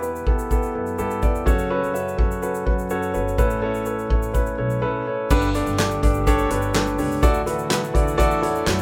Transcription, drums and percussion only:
0.03 shaker medium
0.16 shaker soft
0.27 kick medium
0.39 shaker soft
0.51 kick medium
0.51 shaker medium
0.63 shaker soft
0.86 shaker soft
0.98 shaker medium
1.11 shaker soft
1.22 kick medium
1.22 shaker soft
1.35 shaker soft
1.47 kick medium
1.47 shaker medium
1.59 shaker soft
1.84 shaker soft
1.95 shaker medium
2.08 shaker soft
2.19 kick medium
2.31 shaker soft
2.43 shaker medium
2.55 shaker soft
2.67 kick medium
2.79 shaker soft
2.90 shaker medium
3.02 shaker soft
3.14 shaker soft
3.28 shaker soft
3.38 kick medium
3.38 shaker medium
3.50 shaker soft
3.74 shaker soft
3.85 shaker medium
3.99 shaker soft
4.10 kick medium
4.22 shaker soft
4.35 kick medium
4.35 shaker medium
4.46 shaker soft
4.70 shaker soft
5.30 kick loud
5.30 crash medium
5.30 shaker medium
5.42 shaker medium
5.54 closed hi-hat medium
5.54 shaker soft
5.66 shaker soft
5.78 snare loud
5.78 clap medium
5.78 closed hi-hat medium
5.78 shaker medium
5.91 shaker soft
6.03 kick medium
6.03 closed hi-hat medium
6.14 shaker soft
6.27 kick medium
6.27 closed hi-hat medium
6.27 shaker medium
6.39 shaker soft
6.50 closed hi-hat medium
6.62 shaker soft
6.74 snare loud
6.74 clap medium
6.74 closed hi-hat medium
6.74 shaker medium
6.87 shaker soft
6.98 open hi-hat medium
6.98 shaker soft
7.12 shaker soft
7.23 kick loud
7.23 closed hi-hat medium
7.23 shaker medium
7.34 shaker medium
7.47 closed hi-hat medium
7.47 shaker soft
7.59 shaker soft
7.71 snare loud
7.71 clap medium
7.71 closed hi-hat medium
7.71 shaker medium
7.84 shaker soft
7.95 kick medium
7.95 closed hi-hat medium
8.08 shaker medium
8.19 kick medium
8.19 closed hi-hat medium
8.19 shaker medium
8.31 shaker soft
8.43 closed hi-hat medium
8.55 shaker soft
8.67 snare loud
8.67 clap medium
8.67 closed hi-hat medium
8.67 shaker medium

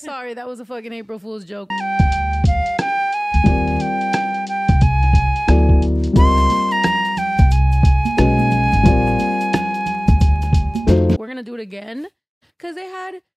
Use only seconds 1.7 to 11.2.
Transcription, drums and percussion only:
1.78 closed hi-hat medium
1.99 kick medium
1.99 closed hi-hat soft
2.12 closed hi-hat medium
2.33 closed hi-hat soft
2.44 kick medium
2.44 closed hi-hat medium
2.66 closed hi-hat medium
2.79 cross-stick loud
2.79 closed hi-hat medium
3.13 closed hi-hat medium
3.34 closed hi-hat medium
3.46 kick loud
3.46 closed hi-hat medium
3.67 cross-stick soft
3.67 closed hi-hat soft
3.80 closed hi-hat medium
4.01 closed hi-hat soft
4.13 cross-stick loud
4.13 closed hi-hat medium
4.34 closed hi-hat soft
4.47 closed hi-hat medium
4.68 kick medium
4.68 closed hi-hat soft
4.81 kick medium
4.81 closed hi-hat medium
5.03 cross-stick soft
5.03 closed hi-hat soft
5.13 kick medium
5.13 closed hi-hat medium
5.36 closed hi-hat medium
5.48 cross-stick loud
5.48 closed hi-hat medium
5.69 kick medium
5.82 closed hi-hat medium
6.04 closed hi-hat medium
6.16 kick loud
6.16 closed hi-hat medium
6.16 shaker medium
6.37 cross-stick soft
6.37 closed hi-hat soft
6.37 shaker soft
6.50 closed hi-hat medium
6.50 high conga soft
6.50 shaker soft
6.71 closed hi-hat soft
6.71 shaker soft
6.83 cross-stick loud
6.83 closed hi-hat medium
6.83 low conga medium
6.83 shaker medium
7.05 closed hi-hat soft
7.05 shaker soft
7.17 closed hi-hat medium
7.17 low conga medium
7.17 shaker soft
7.38 kick medium
7.38 closed hi-hat soft
7.38 shaker soft
7.51 closed hi-hat medium
7.51 shaker medium
7.72 closed hi-hat soft
7.72 shaker soft
7.83 kick medium
7.83 closed hi-hat medium
7.83 shaker soft
8.05 closed hi-hat medium
8.05 high conga medium
8.05 shaker soft
8.18 cross-stick loud
8.18 closed hi-hat medium
8.18 shaker medium
8.39 high conga medium
8.39 shaker soft
8.51 closed hi-hat medium
8.51 low conga medium
8.51 shaker soft
8.72 closed hi-hat medium
8.72 shaker soft
8.85 kick loud
8.85 closed hi-hat medium
8.85 shaker medium
9.06 cross-stick soft
9.06 shaker soft
9.19 closed hi-hat medium
9.19 high conga soft
9.19 shaker soft
9.40 closed hi-hat soft
9.40 shaker soft
9.53 cross-stick loud
9.53 closed hi-hat medium
9.53 low conga medium
9.53 shaker medium
9.74 closed hi-hat soft
9.74 shaker soft
9.86 closed hi-hat medium
9.86 low conga medium
9.86 shaker soft
10.08 kick medium
10.08 closed hi-hat soft
10.08 shaker soft
10.20 kick medium
10.20 closed hi-hat medium
10.20 shaker medium
10.42 cross-stick soft
10.42 closed hi-hat soft
10.42 shaker soft
10.53 kick medium
10.53 closed hi-hat medium
10.53 shaker soft
10.75 closed hi-hat medium
10.75 high conga medium
10.75 shaker soft
10.88 snare medium
10.88 closed hi-hat medium
10.88 shaker medium
11.09 snare medium
11.09 high conga medium
11.09 shaker soft

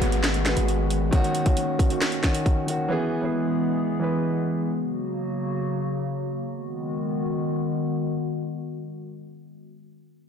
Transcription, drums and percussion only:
0.02 closed hi-hat medium
0.12 closed hi-hat medium
0.24 finger snap medium
0.24 snare loud
0.24 closed hi-hat medium
0.34 closed hi-hat medium
0.46 finger snap medium
0.46 snare medium
0.46 closed hi-hat medium
0.57 closed hi-hat medium
0.68 closed hi-hat soft
0.91 closed hi-hat medium
1.13 kick loud
1.13 closed hi-hat medium
1.24 closed hi-hat medium
1.35 closed hi-hat medium
1.46 kick medium
1.46 closed hi-hat medium
1.57 closed hi-hat medium
1.79 kick medium
1.79 closed hi-hat medium
1.90 closed hi-hat medium
2.02 finger snap loud
2.02 snare loud
2.02 closed hi-hat medium
2.12 closed hi-hat medium
2.23 finger snap medium
2.23 kick medium
2.23 snare medium
2.23 closed hi-hat medium
2.35 closed hi-hat medium
2.46 kick medium
2.46 closed hi-hat soft
2.68 closed hi-hat medium

